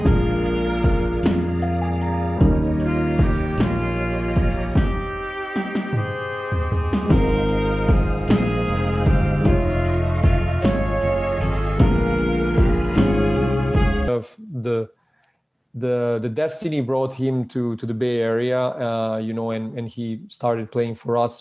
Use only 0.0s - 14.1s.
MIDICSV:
0, 0, Header, 1, 6, 480
1, 0, Start_track
1, 0, Key_signature, -4, "major"
1, 0, Tempo, 783290
1, 28, Time_signature, 6, 3, 24, 8
1, 8629, End_track
2, 0, Start_track
2, 0, Title_t, "Tonewheel organ"
2, 0, Program_c, 0, 16
2, 0, Note_on_c, 0, 68, 50
2, 33, Note_on_c, 0, 77, 48
2, 34, Note_on_c, 0, 82, 58
2, 37, Note_on_c, 0, 74, 46
2, 1449, Note_off_c, 0, 68, 0
2, 1460, Note_off_c, 0, 77, 0
2, 1462, Note_off_c, 0, 74, 0
2, 1480, Note_on_c, 0, 73, 52
2, 1483, Note_on_c, 0, 67, 50
2, 1483, Note_on_c, 0, 75, 49
2, 2893, Note_off_c, 0, 82, 0
2, 2904, Note_off_c, 0, 73, 0
2, 2905, Note_off_c, 0, 67, 0
2, 2905, Note_off_c, 0, 75, 0
2, 4346, Note_on_c, 0, 56, 55
2, 4348, Note_on_c, 0, 77, 50
2, 4348, Note_on_c, 0, 82, 60
2, 4350, Note_on_c, 0, 72, 49
2, 5774, Note_off_c, 0, 56, 0
2, 5775, Note_off_c, 0, 82, 0
2, 5776, Note_off_c, 0, 72, 0
2, 5797, Note_on_c, 0, 85, 64
2, 5802, Note_on_c, 0, 65, 57
2, 5802, Note_on_c, 0, 75, 55
2, 7201, Note_off_c, 0, 77, 0
2, 7217, Note_off_c, 0, 85, 0
2, 7219, Note_off_c, 0, 65, 0
2, 7219, Note_off_c, 0, 75, 0
2, 7231, Note_on_c, 0, 80, 52
2, 7231, Note_on_c, 0, 83, 66
2, 7232, Note_on_c, 0, 70, 57
2, 7235, Note_on_c, 0, 77, 54
2, 7940, Note_off_c, 0, 80, 0
2, 7940, Note_off_c, 0, 83, 0
2, 7941, Note_off_c, 0, 70, 0
2, 7942, Note_off_c, 0, 77, 0
2, 7949, Note_on_c, 0, 77, 57
2, 7951, Note_on_c, 0, 68, 66
2, 7951, Note_on_c, 0, 73, 57
2, 7951, Note_on_c, 0, 85, 67
2, 8629, Note_off_c, 0, 68, 0
2, 8629, Note_off_c, 0, 73, 0
2, 8629, Note_off_c, 0, 77, 0
2, 8629, Note_off_c, 0, 85, 0
2, 8629, End_track
3, 0, Start_track
3, 0, Title_t, "Saxophone section"
3, 0, Program_c, 1, 65
3, 40, Note_on_c, 1, 70, 84
3, 44, Note_on_c, 1, 62, 58
3, 45, Note_on_c, 1, 65, 61
3, 974, Note_off_c, 1, 62, 0
3, 975, Note_off_c, 1, 65, 0
3, 997, Note_off_c, 1, 70, 0
3, 1745, Note_on_c, 1, 65, 75
3, 1954, Note_off_c, 1, 65, 0
3, 1973, Note_on_c, 1, 67, 71
3, 2203, Note_off_c, 1, 67, 0
3, 2204, Note_on_c, 1, 58, 62
3, 2208, Note_on_c, 1, 61, 59
3, 2213, Note_on_c, 1, 65, 85
3, 2684, Note_off_c, 1, 65, 0
3, 2694, Note_on_c, 1, 65, 78
3, 2895, Note_off_c, 1, 58, 0
3, 2897, Note_off_c, 1, 61, 0
3, 2908, Note_off_c, 1, 65, 0
3, 2923, Note_on_c, 1, 63, 65
3, 2924, Note_on_c, 1, 67, 86
3, 2925, Note_on_c, 1, 60, 59
3, 3615, Note_off_c, 1, 63, 0
3, 3616, Note_off_c, 1, 60, 0
3, 3640, Note_off_c, 1, 67, 0
3, 3646, Note_on_c, 1, 72, 91
3, 3647, Note_on_c, 1, 67, 67
3, 3647, Note_on_c, 1, 68, 91
3, 3648, Note_on_c, 1, 60, 65
3, 3648, Note_on_c, 1, 63, 55
3, 3649, Note_off_c, 1, 63, 0
3, 3649, Note_on_c, 1, 63, 60
3, 4096, Note_off_c, 1, 72, 0
3, 4106, Note_off_c, 1, 68, 0
3, 4114, Note_on_c, 1, 68, 73
3, 4336, Note_off_c, 1, 67, 0
3, 4337, Note_off_c, 1, 60, 0
3, 4337, Note_off_c, 1, 63, 0
3, 4354, Note_off_c, 1, 68, 0
3, 4360, Note_on_c, 1, 70, 91
3, 4367, Note_on_c, 1, 65, 68
3, 4369, Note_on_c, 1, 63, 67
3, 4837, Note_off_c, 1, 70, 0
3, 4843, Note_on_c, 1, 68, 76
3, 5056, Note_off_c, 1, 65, 0
3, 5057, Note_off_c, 1, 63, 0
3, 5074, Note_off_c, 1, 68, 0
3, 5081, Note_on_c, 1, 68, 96
3, 5082, Note_on_c, 1, 60, 69
3, 5083, Note_on_c, 1, 65, 69
3, 5533, Note_off_c, 1, 68, 0
3, 5553, Note_on_c, 1, 67, 90
3, 5773, Note_off_c, 1, 60, 0
3, 5773, Note_off_c, 1, 65, 0
3, 5793, Note_off_c, 1, 67, 0
3, 5799, Note_on_c, 1, 65, 84
3, 5803, Note_on_c, 1, 56, 62
3, 5804, Note_on_c, 1, 57, 64
3, 6110, Note_off_c, 1, 65, 0
3, 6272, Note_on_c, 1, 65, 77
3, 6492, Note_off_c, 1, 56, 0
3, 6492, Note_off_c, 1, 57, 0
3, 6495, Note_off_c, 1, 65, 0
3, 6511, Note_on_c, 1, 73, 107
3, 6512, Note_on_c, 1, 68, 79
3, 6514, Note_on_c, 1, 69, 73
3, 6986, Note_off_c, 1, 69, 0
3, 6990, Note_off_c, 1, 73, 0
3, 6994, Note_on_c, 1, 69, 91
3, 7205, Note_off_c, 1, 68, 0
3, 7231, Note_off_c, 1, 69, 0
3, 7232, Note_on_c, 1, 65, 69
3, 7232, Note_on_c, 1, 70, 98
3, 7233, Note_on_c, 1, 62, 69
3, 7709, Note_off_c, 1, 70, 0
3, 7710, Note_off_c, 1, 65, 0
3, 7714, Note_on_c, 1, 61, 68
3, 7717, Note_on_c, 1, 65, 72
3, 7717, Note_on_c, 1, 68, 96
3, 7924, Note_off_c, 1, 62, 0
3, 8403, Note_off_c, 1, 61, 0
3, 8405, Note_off_c, 1, 65, 0
3, 8405, Note_off_c, 1, 68, 0
3, 8434, Note_on_c, 1, 68, 89
3, 8629, Note_off_c, 1, 68, 0
3, 8629, End_track
4, 0, Start_track
4, 0, Title_t, "Upright piano"
4, 0, Program_c, 2, 0
4, 0, Control_c, 2, 64, 127
4, 9, Note_on_c, 2, 56, 52
4, 26, Note_on_c, 2, 62, 46
4, 30, Note_on_c, 2, 46, 49
4, 36, Control_c, 2, 64, 0
4, 39, Note_on_c, 2, 65, 45
4, 56, Note_on_c, 2, 70, 50
4, 135, Control_c, 2, 64, 127
4, 727, Note_off_c, 2, 46, 0
4, 995, Note_on_c, 2, 77, 51
4, 1105, Note_off_c, 2, 77, 0
4, 1113, Note_on_c, 2, 80, 51
4, 1224, Note_off_c, 2, 80, 0
4, 1235, Note_on_c, 2, 82, 58
4, 1438, Note_off_c, 2, 56, 0
4, 1446, Note_off_c, 2, 62, 0
4, 1450, Note_on_c, 2, 55, 57
4, 1453, Note_off_c, 2, 65, 0
4, 1457, Note_off_c, 2, 82, 0
4, 1462, Note_off_c, 2, 70, 0
4, 1466, Note_on_c, 2, 61, 56
4, 1475, Note_on_c, 2, 51, 58
4, 1481, Control_c, 2, 64, 0
4, 1484, Note_on_c, 2, 63, 59
4, 1500, Note_on_c, 2, 70, 66
4, 1578, Control_c, 2, 64, 127
4, 2170, Note_off_c, 2, 51, 0
4, 2879, Note_off_c, 2, 55, 0
4, 2887, Note_off_c, 2, 61, 0
4, 2896, Note_off_c, 2, 63, 0
4, 2904, Note_off_c, 2, 70, 0
4, 2923, Control_c, 2, 64, 0
4, 4326, Note_on_c, 2, 56, 51
4, 4345, Note_on_c, 2, 60, 51
4, 4352, Note_on_c, 2, 44, 54
4, 4359, Note_on_c, 2, 65, 48
4, 4376, Note_on_c, 2, 68, 49
4, 4405, Note_off_c, 2, 68, 0
4, 4417, Note_on_c, 2, 70, 59
4, 4452, Control_c, 2, 64, 127
4, 5048, Note_off_c, 2, 44, 0
4, 5754, Note_off_c, 2, 56, 0
4, 5764, Note_off_c, 2, 60, 0
4, 5766, Note_on_c, 2, 56, 46
4, 5771, Note_off_c, 2, 65, 0
4, 5783, Note_on_c, 2, 63, 49
4, 5800, Note_off_c, 2, 70, 0
4, 5800, Note_on_c, 2, 65, 51
4, 5802, Control_c, 2, 64, 0
4, 5807, Note_on_c, 2, 53, 56
4, 5814, Note_on_c, 2, 73, 58
4, 5819, Note_off_c, 2, 56, 0
4, 5924, Control_c, 2, 64, 127
4, 7200, Note_off_c, 2, 63, 0
4, 7208, Note_off_c, 2, 65, 0
4, 7212, Note_off_c, 2, 53, 0
4, 7215, Note_off_c, 2, 73, 0
4, 7217, Note_on_c, 2, 56, 57
4, 7225, Note_on_c, 2, 59, 52
4, 7229, Note_on_c, 2, 46, 57
4, 7232, Note_on_c, 2, 50, 52
4, 7237, Control_c, 2, 64, 0
4, 7242, Note_on_c, 2, 70, 63
4, 7343, Control_c, 2, 64, 127
4, 7919, Note_off_c, 2, 56, 0
4, 7922, Note_off_c, 2, 46, 0
4, 7928, Note_on_c, 2, 56, 56
4, 7938, Note_on_c, 2, 61, 53
4, 7941, Note_on_c, 2, 44, 56
4, 7945, Note_off_c, 2, 59, 0
4, 7946, Note_on_c, 2, 63, 40
4, 7948, Note_off_c, 2, 50, 0
4, 7953, Note_off_c, 2, 70, 0
4, 7954, Note_on_c, 2, 73, 63
4, 7956, Control_c, 2, 64, 0
4, 7986, Note_off_c, 2, 63, 0
4, 7986, Note_on_c, 2, 65, 54
4, 8076, Control_c, 2, 64, 127
4, 8629, Note_off_c, 2, 44, 0
4, 8629, Note_off_c, 2, 56, 0
4, 8629, Note_off_c, 2, 61, 0
4, 8629, Note_off_c, 2, 65, 0
4, 8629, Note_off_c, 2, 73, 0
4, 8629, End_track
5, 0, Start_track
5, 0, Title_t, "Fingered electric bass"
5, 0, Program_c, 3, 33
5, 32, Note_on_c, 3, 34, 75
5, 728, Note_off_c, 3, 34, 0
5, 752, Note_on_c, 3, 41, 75
5, 1449, Note_off_c, 3, 41, 0
5, 1473, Note_on_c, 3, 39, 81
5, 2169, Note_off_c, 3, 39, 0
5, 2192, Note_on_c, 3, 34, 75
5, 2889, Note_off_c, 3, 34, 0
5, 4353, Note_on_c, 3, 32, 85
5, 5049, Note_off_c, 3, 32, 0
5, 5078, Note_on_c, 3, 34, 91
5, 5297, Note_off_c, 3, 34, 0
5, 5317, Note_on_c, 3, 29, 73
5, 5553, Note_off_c, 3, 29, 0
5, 5553, Note_on_c, 3, 31, 79
5, 5774, Note_off_c, 3, 31, 0
5, 5792, Note_on_c, 3, 29, 83
5, 6486, Note_off_c, 3, 29, 0
5, 6518, Note_on_c, 3, 32, 85
5, 6735, Note_off_c, 3, 32, 0
5, 6761, Note_on_c, 3, 30, 84
5, 6976, Note_off_c, 3, 30, 0
5, 6996, Note_on_c, 3, 32, 81
5, 7213, Note_off_c, 3, 32, 0
5, 7230, Note_on_c, 3, 34, 82
5, 7922, Note_off_c, 3, 34, 0
5, 7949, Note_on_c, 3, 32, 92
5, 8168, Note_off_c, 3, 32, 0
5, 8182, Note_on_c, 3, 36, 83
5, 8404, Note_off_c, 3, 36, 0
5, 8422, Note_on_c, 3, 37, 83
5, 8629, Note_off_c, 3, 37, 0
5, 8629, End_track
6, 0, Start_track
6, 0, Title_t, "Drums"
6, 34, Note_on_c, 9, 36, 78
6, 38, Note_on_c, 9, 42, 66
6, 95, Note_off_c, 9, 36, 0
6, 99, Note_off_c, 9, 42, 0
6, 278, Note_on_c, 9, 42, 40
6, 339, Note_off_c, 9, 42, 0
6, 512, Note_on_c, 9, 42, 38
6, 515, Note_on_c, 9, 36, 69
6, 574, Note_off_c, 9, 42, 0
6, 577, Note_off_c, 9, 36, 0
6, 755, Note_on_c, 9, 42, 65
6, 770, Note_on_c, 9, 38, 88
6, 816, Note_off_c, 9, 42, 0
6, 831, Note_off_c, 9, 38, 0
6, 993, Note_on_c, 9, 42, 36
6, 1054, Note_off_c, 9, 42, 0
6, 1234, Note_on_c, 9, 42, 39
6, 1295, Note_off_c, 9, 42, 0
6, 1475, Note_on_c, 9, 36, 81
6, 1475, Note_on_c, 9, 42, 68
6, 1536, Note_off_c, 9, 36, 0
6, 1537, Note_off_c, 9, 42, 0
6, 1715, Note_on_c, 9, 42, 40
6, 1776, Note_off_c, 9, 42, 0
6, 1949, Note_on_c, 9, 42, 38
6, 1955, Note_on_c, 9, 36, 76
6, 1962, Note_on_c, 9, 38, 29
6, 2011, Note_off_c, 9, 42, 0
6, 2016, Note_off_c, 9, 36, 0
6, 2023, Note_off_c, 9, 38, 0
6, 2192, Note_on_c, 9, 42, 68
6, 2207, Note_on_c, 9, 38, 84
6, 2253, Note_off_c, 9, 42, 0
6, 2268, Note_off_c, 9, 38, 0
6, 2430, Note_on_c, 9, 42, 39
6, 2491, Note_off_c, 9, 42, 0
6, 2671, Note_on_c, 9, 42, 36
6, 2674, Note_on_c, 9, 36, 69
6, 2732, Note_off_c, 9, 42, 0
6, 2736, Note_off_c, 9, 36, 0
6, 2913, Note_on_c, 9, 36, 86
6, 2924, Note_on_c, 9, 38, 70
6, 2974, Note_off_c, 9, 36, 0
6, 2985, Note_off_c, 9, 38, 0
6, 3406, Note_on_c, 9, 38, 59
6, 3467, Note_off_c, 9, 38, 0
6, 3525, Note_on_c, 9, 38, 55
6, 3586, Note_off_c, 9, 38, 0
6, 3632, Note_on_c, 9, 45, 61
6, 3694, Note_off_c, 9, 45, 0
6, 3995, Note_on_c, 9, 43, 65
6, 4056, Note_off_c, 9, 43, 0
6, 4117, Note_on_c, 9, 43, 69
6, 4178, Note_off_c, 9, 43, 0
6, 4246, Note_on_c, 9, 38, 65
6, 4308, Note_off_c, 9, 38, 0
6, 4352, Note_on_c, 9, 42, 74
6, 4353, Note_on_c, 9, 36, 93
6, 4353, Note_on_c, 9, 49, 78
6, 4413, Note_off_c, 9, 42, 0
6, 4414, Note_off_c, 9, 36, 0
6, 4414, Note_off_c, 9, 49, 0
6, 4589, Note_on_c, 9, 42, 47
6, 4650, Note_off_c, 9, 42, 0
6, 4829, Note_on_c, 9, 42, 42
6, 4833, Note_on_c, 9, 36, 78
6, 4841, Note_on_c, 9, 38, 29
6, 4890, Note_off_c, 9, 42, 0
6, 4894, Note_off_c, 9, 36, 0
6, 4902, Note_off_c, 9, 38, 0
6, 5073, Note_on_c, 9, 42, 73
6, 5088, Note_on_c, 9, 38, 98
6, 5134, Note_off_c, 9, 42, 0
6, 5149, Note_off_c, 9, 38, 0
6, 5310, Note_on_c, 9, 42, 40
6, 5372, Note_off_c, 9, 42, 0
6, 5551, Note_on_c, 9, 42, 39
6, 5554, Note_on_c, 9, 36, 78
6, 5612, Note_off_c, 9, 42, 0
6, 5615, Note_off_c, 9, 36, 0
6, 5790, Note_on_c, 9, 42, 74
6, 5793, Note_on_c, 9, 36, 86
6, 5851, Note_off_c, 9, 42, 0
6, 5854, Note_off_c, 9, 36, 0
6, 6033, Note_on_c, 9, 42, 46
6, 6095, Note_off_c, 9, 42, 0
6, 6267, Note_on_c, 9, 42, 40
6, 6272, Note_on_c, 9, 36, 75
6, 6328, Note_off_c, 9, 42, 0
6, 6334, Note_off_c, 9, 36, 0
6, 6509, Note_on_c, 9, 42, 74
6, 6524, Note_on_c, 9, 38, 95
6, 6570, Note_off_c, 9, 42, 0
6, 6585, Note_off_c, 9, 38, 0
6, 6750, Note_on_c, 9, 42, 41
6, 6811, Note_off_c, 9, 42, 0
6, 6991, Note_on_c, 9, 42, 41
6, 7052, Note_off_c, 9, 42, 0
6, 7228, Note_on_c, 9, 42, 75
6, 7230, Note_on_c, 9, 36, 84
6, 7289, Note_off_c, 9, 42, 0
6, 7291, Note_off_c, 9, 36, 0
6, 7466, Note_on_c, 9, 42, 43
6, 7527, Note_off_c, 9, 42, 0
6, 7699, Note_on_c, 9, 42, 47
6, 7707, Note_on_c, 9, 36, 78
6, 7711, Note_on_c, 9, 38, 31
6, 7760, Note_off_c, 9, 42, 0
6, 7768, Note_off_c, 9, 36, 0
6, 7773, Note_off_c, 9, 38, 0
6, 7937, Note_on_c, 9, 42, 76
6, 7952, Note_on_c, 9, 38, 90
6, 7998, Note_off_c, 9, 42, 0
6, 8013, Note_off_c, 9, 38, 0
6, 8180, Note_on_c, 9, 42, 42
6, 8241, Note_off_c, 9, 42, 0
6, 8416, Note_on_c, 9, 42, 41
6, 8424, Note_on_c, 9, 36, 73
6, 8478, Note_off_c, 9, 42, 0
6, 8485, Note_off_c, 9, 36, 0
6, 8629, End_track
0, 0, End_of_file